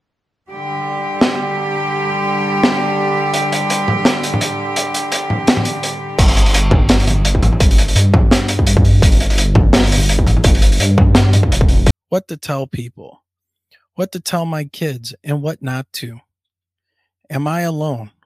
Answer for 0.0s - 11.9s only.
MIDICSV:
0, 0, Header, 1, 4, 480
1, 0, Start_track
1, 0, Tempo, 355030
1, 681, Time_signature, 4, 2, 24, 8
1, 16097, End_track
2, 0, Start_track
2, 0, Title_t, "Cello section"
2, 0, Program_c, 0, 48
2, 682, Note_on_c, 0, 67, 76
2, 683, Note_on_c, 0, 50, 68
2, 686, Note_on_c, 0, 55, 63
2, 8308, Note_off_c, 0, 50, 0
2, 8308, Note_off_c, 0, 67, 0
2, 8310, Note_off_c, 0, 55, 0
2, 16097, End_track
3, 0, Start_track
3, 0, Title_t, "Detuned saw bass"
3, 0, Program_c, 1, 39
3, 8363, Note_on_c, 1, 31, 95
3, 10159, Note_off_c, 1, 31, 0
3, 10282, Note_on_c, 1, 31, 97
3, 10748, Note_off_c, 1, 31, 0
3, 10761, Note_on_c, 1, 43, 82
3, 12188, Note_off_c, 1, 43, 0
3, 12200, Note_on_c, 1, 31, 99
3, 13997, Note_off_c, 1, 31, 0
3, 14122, Note_on_c, 1, 31, 98
3, 14588, Note_off_c, 1, 31, 0
3, 14602, Note_on_c, 1, 43, 84
3, 15555, Note_off_c, 1, 43, 0
3, 15563, Note_on_c, 1, 29, 88
3, 16029, Note_off_c, 1, 29, 0
3, 16042, Note_on_c, 1, 31, 100
3, 16097, Note_off_c, 1, 31, 0
3, 16097, End_track
4, 0, Start_track
4, 0, Title_t, "Drums"
4, 1641, Note_on_c, 9, 38, 101
4, 1777, Note_off_c, 9, 38, 0
4, 3563, Note_on_c, 9, 38, 115
4, 3698, Note_off_c, 9, 38, 0
4, 4510, Note_on_c, 9, 42, 82
4, 4645, Note_off_c, 9, 42, 0
4, 4765, Note_on_c, 9, 42, 71
4, 4900, Note_off_c, 9, 42, 0
4, 5002, Note_on_c, 9, 42, 82
4, 5137, Note_off_c, 9, 42, 0
4, 5245, Note_on_c, 9, 45, 45
4, 5381, Note_off_c, 9, 45, 0
4, 5477, Note_on_c, 9, 38, 105
4, 5485, Note_on_c, 9, 42, 80
4, 5612, Note_off_c, 9, 38, 0
4, 5620, Note_off_c, 9, 42, 0
4, 5725, Note_on_c, 9, 42, 68
4, 5861, Note_off_c, 9, 42, 0
4, 5863, Note_on_c, 9, 45, 49
4, 5963, Note_on_c, 9, 42, 86
4, 5999, Note_off_c, 9, 45, 0
4, 6098, Note_off_c, 9, 42, 0
4, 6439, Note_on_c, 9, 42, 83
4, 6574, Note_off_c, 9, 42, 0
4, 6684, Note_on_c, 9, 42, 65
4, 6819, Note_off_c, 9, 42, 0
4, 6918, Note_on_c, 9, 42, 83
4, 7054, Note_off_c, 9, 42, 0
4, 7167, Note_on_c, 9, 45, 41
4, 7302, Note_off_c, 9, 45, 0
4, 7400, Note_on_c, 9, 42, 76
4, 7411, Note_on_c, 9, 38, 123
4, 7529, Note_on_c, 9, 45, 66
4, 7535, Note_off_c, 9, 42, 0
4, 7546, Note_off_c, 9, 38, 0
4, 7639, Note_on_c, 9, 42, 66
4, 7665, Note_off_c, 9, 45, 0
4, 7774, Note_off_c, 9, 42, 0
4, 7885, Note_on_c, 9, 42, 79
4, 8020, Note_off_c, 9, 42, 0
4, 8363, Note_on_c, 9, 36, 115
4, 8365, Note_on_c, 9, 42, 82
4, 8367, Note_on_c, 9, 49, 99
4, 8494, Note_on_c, 9, 46, 82
4, 8498, Note_off_c, 9, 36, 0
4, 8500, Note_off_c, 9, 42, 0
4, 8502, Note_off_c, 9, 49, 0
4, 8607, Note_on_c, 9, 42, 81
4, 8629, Note_off_c, 9, 46, 0
4, 8735, Note_on_c, 9, 46, 79
4, 8742, Note_off_c, 9, 42, 0
4, 8845, Note_on_c, 9, 42, 97
4, 8870, Note_off_c, 9, 46, 0
4, 8980, Note_off_c, 9, 42, 0
4, 9075, Note_on_c, 9, 45, 78
4, 9083, Note_on_c, 9, 36, 101
4, 9210, Note_off_c, 9, 45, 0
4, 9218, Note_off_c, 9, 36, 0
4, 9313, Note_on_c, 9, 42, 98
4, 9324, Note_on_c, 9, 38, 112
4, 9448, Note_off_c, 9, 42, 0
4, 9459, Note_off_c, 9, 38, 0
4, 9460, Note_on_c, 9, 46, 69
4, 9563, Note_on_c, 9, 42, 79
4, 9566, Note_on_c, 9, 45, 39
4, 9595, Note_off_c, 9, 46, 0
4, 9699, Note_off_c, 9, 42, 0
4, 9701, Note_off_c, 9, 45, 0
4, 9800, Note_on_c, 9, 42, 84
4, 9935, Note_off_c, 9, 42, 0
4, 9936, Note_on_c, 9, 36, 60
4, 10039, Note_on_c, 9, 42, 51
4, 10039, Note_on_c, 9, 45, 60
4, 10071, Note_off_c, 9, 36, 0
4, 10174, Note_off_c, 9, 42, 0
4, 10175, Note_off_c, 9, 45, 0
4, 10175, Note_on_c, 9, 45, 35
4, 10278, Note_on_c, 9, 42, 95
4, 10281, Note_on_c, 9, 36, 117
4, 10310, Note_off_c, 9, 45, 0
4, 10414, Note_off_c, 9, 42, 0
4, 10416, Note_off_c, 9, 36, 0
4, 10421, Note_on_c, 9, 46, 69
4, 10522, Note_on_c, 9, 42, 78
4, 10557, Note_off_c, 9, 46, 0
4, 10657, Note_on_c, 9, 46, 66
4, 10658, Note_off_c, 9, 42, 0
4, 10759, Note_on_c, 9, 42, 89
4, 10792, Note_off_c, 9, 46, 0
4, 10894, Note_off_c, 9, 42, 0
4, 11000, Note_on_c, 9, 36, 106
4, 11004, Note_on_c, 9, 45, 82
4, 11135, Note_off_c, 9, 36, 0
4, 11140, Note_off_c, 9, 45, 0
4, 11239, Note_on_c, 9, 38, 116
4, 11250, Note_on_c, 9, 42, 90
4, 11374, Note_off_c, 9, 38, 0
4, 11385, Note_off_c, 9, 42, 0
4, 11470, Note_on_c, 9, 42, 86
4, 11605, Note_off_c, 9, 42, 0
4, 11613, Note_on_c, 9, 36, 63
4, 11716, Note_on_c, 9, 42, 90
4, 11749, Note_off_c, 9, 36, 0
4, 11851, Note_off_c, 9, 42, 0
4, 11853, Note_on_c, 9, 36, 107
4, 11960, Note_on_c, 9, 46, 49
4, 11988, Note_off_c, 9, 36, 0
4, 12095, Note_off_c, 9, 46, 0
4, 12199, Note_on_c, 9, 36, 122
4, 12205, Note_on_c, 9, 42, 91
4, 12330, Note_on_c, 9, 46, 68
4, 12335, Note_off_c, 9, 36, 0
4, 12340, Note_off_c, 9, 42, 0
4, 12441, Note_on_c, 9, 42, 76
4, 12465, Note_off_c, 9, 46, 0
4, 12576, Note_off_c, 9, 42, 0
4, 12576, Note_on_c, 9, 46, 73
4, 12680, Note_on_c, 9, 42, 83
4, 12711, Note_off_c, 9, 46, 0
4, 12815, Note_off_c, 9, 42, 0
4, 12915, Note_on_c, 9, 45, 80
4, 12919, Note_on_c, 9, 36, 106
4, 13050, Note_off_c, 9, 45, 0
4, 13054, Note_off_c, 9, 36, 0
4, 13155, Note_on_c, 9, 38, 119
4, 13162, Note_on_c, 9, 42, 96
4, 13199, Note_off_c, 9, 38, 0
4, 13199, Note_on_c, 9, 38, 96
4, 13237, Note_off_c, 9, 38, 0
4, 13237, Note_on_c, 9, 38, 79
4, 13296, Note_on_c, 9, 46, 71
4, 13297, Note_off_c, 9, 42, 0
4, 13325, Note_off_c, 9, 46, 0
4, 13325, Note_on_c, 9, 46, 58
4, 13353, Note_off_c, 9, 46, 0
4, 13353, Note_on_c, 9, 46, 49
4, 13372, Note_off_c, 9, 38, 0
4, 13380, Note_off_c, 9, 46, 0
4, 13380, Note_on_c, 9, 46, 40
4, 13401, Note_on_c, 9, 45, 16
4, 13406, Note_off_c, 9, 46, 0
4, 13406, Note_on_c, 9, 46, 35
4, 13412, Note_on_c, 9, 42, 83
4, 13440, Note_off_c, 9, 46, 0
4, 13440, Note_on_c, 9, 46, 27
4, 13444, Note_off_c, 9, 45, 0
4, 13444, Note_on_c, 9, 45, 21
4, 13472, Note_off_c, 9, 46, 0
4, 13472, Note_on_c, 9, 46, 23
4, 13479, Note_off_c, 9, 45, 0
4, 13479, Note_on_c, 9, 45, 27
4, 13504, Note_off_c, 9, 46, 0
4, 13504, Note_on_c, 9, 46, 18
4, 13547, Note_off_c, 9, 42, 0
4, 13615, Note_off_c, 9, 45, 0
4, 13640, Note_off_c, 9, 46, 0
4, 13643, Note_on_c, 9, 42, 84
4, 13774, Note_on_c, 9, 36, 62
4, 13778, Note_off_c, 9, 42, 0
4, 13879, Note_on_c, 9, 45, 56
4, 13887, Note_on_c, 9, 42, 55
4, 13909, Note_off_c, 9, 36, 0
4, 14014, Note_off_c, 9, 45, 0
4, 14016, Note_on_c, 9, 45, 39
4, 14022, Note_off_c, 9, 42, 0
4, 14112, Note_on_c, 9, 42, 97
4, 14121, Note_on_c, 9, 36, 122
4, 14151, Note_off_c, 9, 45, 0
4, 14247, Note_off_c, 9, 42, 0
4, 14256, Note_off_c, 9, 36, 0
4, 14260, Note_on_c, 9, 46, 80
4, 14356, Note_on_c, 9, 42, 73
4, 14396, Note_off_c, 9, 46, 0
4, 14491, Note_off_c, 9, 42, 0
4, 14494, Note_on_c, 9, 46, 67
4, 14602, Note_on_c, 9, 42, 92
4, 14629, Note_off_c, 9, 46, 0
4, 14738, Note_off_c, 9, 42, 0
4, 14842, Note_on_c, 9, 36, 104
4, 14844, Note_on_c, 9, 45, 76
4, 14977, Note_off_c, 9, 36, 0
4, 14979, Note_off_c, 9, 45, 0
4, 15072, Note_on_c, 9, 38, 123
4, 15080, Note_on_c, 9, 42, 93
4, 15207, Note_off_c, 9, 38, 0
4, 15216, Note_off_c, 9, 42, 0
4, 15320, Note_on_c, 9, 42, 80
4, 15323, Note_on_c, 9, 45, 34
4, 15455, Note_off_c, 9, 42, 0
4, 15456, Note_on_c, 9, 36, 64
4, 15458, Note_off_c, 9, 45, 0
4, 15574, Note_on_c, 9, 42, 84
4, 15591, Note_off_c, 9, 36, 0
4, 15696, Note_on_c, 9, 36, 107
4, 15709, Note_off_c, 9, 42, 0
4, 15798, Note_on_c, 9, 46, 52
4, 15831, Note_off_c, 9, 36, 0
4, 15933, Note_off_c, 9, 46, 0
4, 16040, Note_on_c, 9, 42, 84
4, 16043, Note_on_c, 9, 36, 117
4, 16097, Note_off_c, 9, 36, 0
4, 16097, Note_off_c, 9, 42, 0
4, 16097, End_track
0, 0, End_of_file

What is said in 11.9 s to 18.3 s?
what to tell people, what to tell my kids, and what not to. Am I alone?